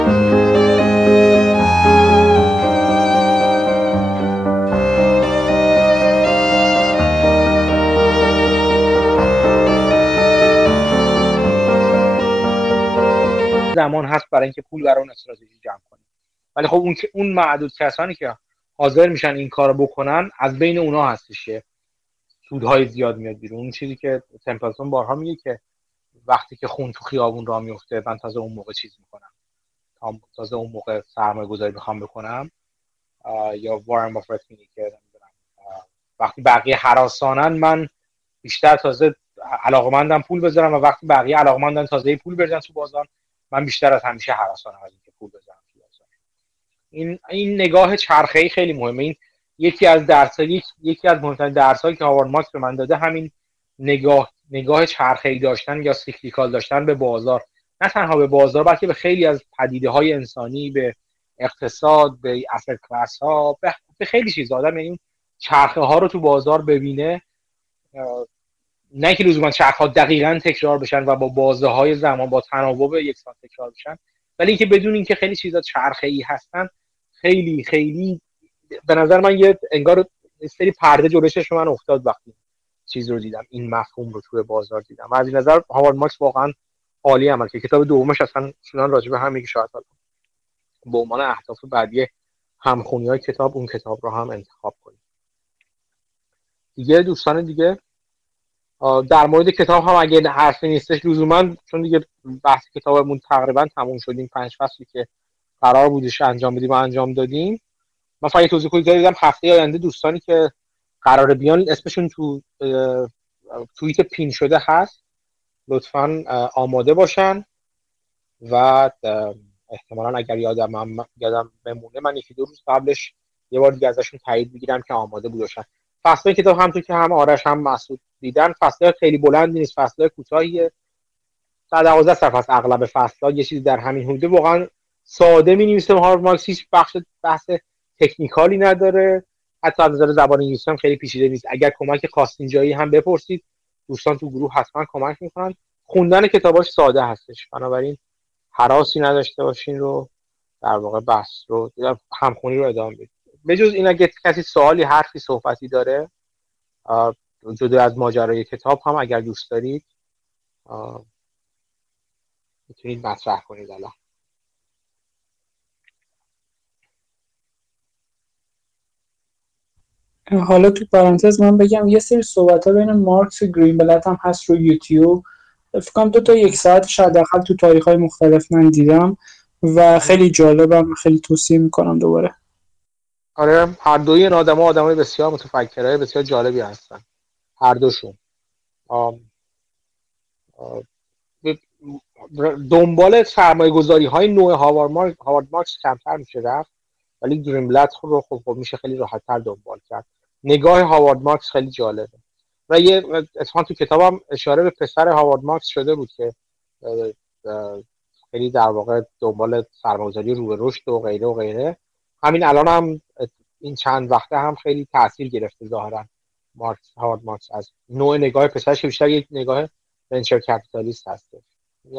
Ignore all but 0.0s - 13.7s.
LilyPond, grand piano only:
\new Staff \with { instrumentName = "Grand piano" } { \time 3/4 \key c \minor \tempo 4 = 79 \tuplet 3/2 { aes,8 <aes c' aes'>8 <aes c' aes'>8 <aes c' aes'>8 <aes c' aes'>8 <aes c' aes'>8 f,8 <aes des' aes'>8 <aes des' aes'>8 } | \tuplet 3/2 { g,8 <g ees' c''>8 <g ees' c''>8 <g ees' c''>8 <g ees' c''>8 <g ees' c''>8 g,8 <g d' b'>8 <g d' b'>8 } | \tuplet 3/2 { c,8 <g ees' c''>8 <g ees' c''>8 <g ees' c''>8 <g ees' c''>8 <g ees' c''>8 <g ees' c''>8 <g ees' c''>8 <g ees' c''>8 } | \tuplet 3/2 { ees,8 <g ees' bes'>8 <g ees' bes'>8 <g ees' bes'>8 <g ees' bes'>8 <g ees' bes'>8 <g ees' bes'>8 <g ees' bes'>8 <g ees' bes'>8 } |
\key g \minor \tuplet 3/2 { c,8 <g ees' a'>8 <g ees' a'>8 <g ees' a'>8 <g ees' a'>8 <g ees' a'>8 d,8 <fis c' a'>8 <fis c' a'>8 } | \tuplet 3/2 { g,8 <g bes bes'>8 <g bes bes'>8 <g bes bes'>8 <g bes bes'>8 <g bes bes'>8 <g bes bes'>8 <g bes bes'>8 <g bes bes'>8 } | }